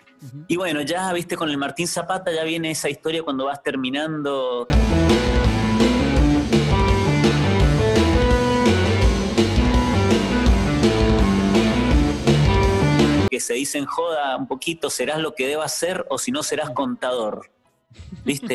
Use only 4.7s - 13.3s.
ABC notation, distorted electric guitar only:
X:1
M:4/4
L:1/8
Q:1/4=168
K:D
V:1 name="Distorted electric guitar" clef=bass
[A,,A,] [E,E] [B,,B,]2 [A,,A,]2 [B,,B,] [C,C] | [D,D] z D, [G,G]2 [Dd] [D,D] [G,G] | [D,D] [A,A] [E,E] [B,B]3 [F,F] [G,G] | [G,,G,] z G,, [B,,B,]2 [G,G] [G,,G,] [B,,B,] |
[G,,G,] [D,D] [A,,A,]2 [G,,G,]2 [A,,A,] [B,,B,] | [D,D] z D, [G,G]2 [Dd] [D,D] [G,G] |]